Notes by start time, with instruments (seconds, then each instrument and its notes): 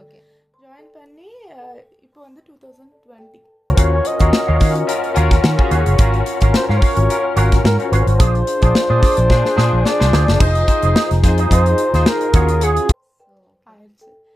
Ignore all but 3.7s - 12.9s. Already playing: tine electric piano C#4 F4 F#4 A#4
3.73 tine electric piano C#4 F4 F#4, flugelhorn C5
3.77 fingered electric bass D#2, clean electric guitar F#4 C#5 F5, tine electric piano C5, flugelhorn C#5, kick, closed hi-hat
3.92 muted clean electric guitar stroke
4.04 flugelhorn D#5, muted clean electric guitar stroke, closed hi-hat
4.19 fingered electric bass D#2, tine electric piano C#4 F4 F#4 A#4, clean electric guitar F#4 C#5 F5, kick, closed hi-hat
4.32 muted clean electric guitar stroke, snare
4.47 fingered electric bass D#2, tine electric piano C#4 F4 F#4 A#4, clean electric guitar F#4 C#5 F5
4.59 fingered electric bass D#3, clean electric guitar F#4 C#5 F5, kick, snare, open hi-hat
4.75 muted clean electric guitar stroke, closed hi-hat
4.87 tine electric piano C#4 F4 F#4 A#4, muted clean electric guitar stroke, closed hi-hat
5.02 muted clean electric guitar stroke, closed hi-hat
5.14 fingered electric bass D#2, tine electric piano C#4 F4 F#4 A#4, clean electric guitar F#4 C#5 F5, closed hi-hat
5.30 muted clean electric guitar stroke, kick, snare, closed hi-hat
5.43 fingered electric bass D#3, muted clean electric guitar stroke, snare
5.58 tine electric piano C#4 F4 F#4 G#4, muted clean electric guitar stroke, kick
5.70 fingered electric bass D#2, clean electric guitar F#4 C#5 F5, closed hi-hat
5.86 fingered electric bass F#1, clean electric guitar F#4 C#5 F5, closed hi-hat
5.99 fingered electric bass G#1, tine electric piano C#4 F4 F#4 A#4, clean electric guitar F#4 C#5 F5, kick, closed hi-hat
6.14 muted clean electric guitar stroke, closed hi-hat
6.26 muted clean electric guitar stroke, closed hi-hat
6.41 fingered electric bass G#1, tine electric piano C#4 F4 F#4 A#4, clean electric guitar F#4 C#5 F5, kick, closed hi-hat
6.54 flugelhorn C5, muted clean electric guitar stroke, snare
6.69 fingered electric bass G#2, tine electric piano C#4 F4 F#4 A#4, clean electric guitar F#4 C#5 F5, snare
6.76 flugelhorn C5
6.81 clean electric guitar F#4 C#5 F5, flugelhorn C#5, kick, open hi-hat
6.96 fingered electric bass G#1, muted clean electric guitar stroke, closed hi-hat
7.09 tine electric piano C#4 F4 F#4 A#4, muted clean electric guitar stroke, closed hi-hat
7.24 muted clean electric guitar stroke
7.36 fingered electric bass G#1, tine electric piano C#4 F4 F#4 A#4, clean electric guitar F#4 C#5 F5, closed hi-hat
7.52 muted clean electric guitar stroke, kick, snare, closed hi-hat
7.64 fingered electric bass G#2, flugelhorn A#4, muted clean electric guitar stroke, snare
7.79 tine electric piano C#4 F4 F#4 C5, muted clean electric guitar stroke, closed hi-hat
7.92 fingered electric bass G#1, clean electric guitar F#4 C#5 F5, flugelhorn C5, closed hi-hat
8.07 fingered electric bass G#1, muted clean electric guitar stroke, closed hi-hat
8.19 fingered electric bass A#1, clean electric guitar D4 G#4 C5, tine electric piano D4 F4 G#4 C5, kick, closed hi-hat
8.34 muted clean electric guitar stroke, closed hi-hat
8.47 muted clean electric guitar stroke, closed hi-hat
8.61 fingered electric bass A#1, tine electric piano D4 F4 G#4 C5, clean electric guitar D4 G#4 C5, kick, closed hi-hat
8.74 muted fingered electric bass stroke, snare
8.89 fingered electric bass A#2, tine electric piano D4 F4 G#4 D5, clean electric guitar D4 G#4 C5
9.01 clean electric guitar D4 G#4 C5, kick, snare, open hi-hat
9.16 fingered electric bass A#1, muted clean electric guitar stroke, closed hi-hat
9.28 fingered electric bass A#2, tine electric piano D4 F4 G#4 C5, muted clean electric guitar stroke, kick, snare
9.43 muted clean electric guitar stroke, snare
9.56 fingered electric bass A#2, clean electric guitar D4 G#4 C5, tine electric piano D4 F4 G#4 C5, snare
9.72 fingered electric bass A#1, muted clean electric guitar stroke
9.84 flugelhorn D5, muted clean electric guitar stroke, snare
9.99 fingered electric bass C2, tine electric piano D4 F4 G#4 C5, muted clean electric guitar stroke, snare
10.13 fingered electric bass D2, clean electric guitar D4 G#4 C5, snare
10.27 fingered electric bass F#1, muted clean electric guitar stroke, snare
10.35 flugelhorn D5
10.39 fingered electric bass F1, clean electric guitar D#4 G#4 C5, tine electric piano D#4 F4 G#4 C5, flugelhorn D#5, kick, crash
10.55 muted clean electric guitar stroke, closed hi-hat
10.67 tine electric piano D#4 F4 G#4 C5, muted clean electric guitar stroke, kick, closed hi-hat
10.82 fingered electric bass F1, clean electric guitar D#4 G#4 C5, closed hi-hat
10.95 clean electric guitar D#4 G#4 C5, snare
11.11 fingered electric bass F1, muted clean electric guitar stroke, snare, closed hi-hat
11.23 fingered electric bass F2, tine electric piano D#4 F4 G#4 C5, muted clean electric guitar stroke, kick, snare, closed hi-hat
11.38 clean electric guitar D#4 G#4 C5, closed hi-hat
11.51 fingered electric bass F2, clean electric guitar D#4 G#4 C5, tine electric piano D#4 F4 G#4 D#5, flugelhorn C5, kick, closed hi-hat
11.66 muted clean electric guitar stroke, closed hi-hat
11.78 muted clean electric guitar stroke, closed hi-hat
11.93 fingered electric bass D#2, tine electric piano D#4 F4 G#4 C5, clean electric guitar D#4 G#4 C5, snare, closed hi-hat
12.06 flugelhorn A#4, snare
12.21 muted clean electric guitar stroke, closed hi-hat
12.34 fingered electric bass D#2, tine electric piano C#4 F4 F#4 G4, clean electric guitar G#4 C#5 F#5, kick, closed hi-hat
12.42 tine electric piano G#4
12.48 muted clean electric guitar stroke, closed hi-hat
12.61 clean electric guitar G#4 C#5 F#5, flugelhorn G#4, closed hi-hat
12.76 muted clean electric guitar stroke, closed hi-hat
12.89 tine electric piano C#4, closed hi-hat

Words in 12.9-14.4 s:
ஸோ ஆயிடுச்சு.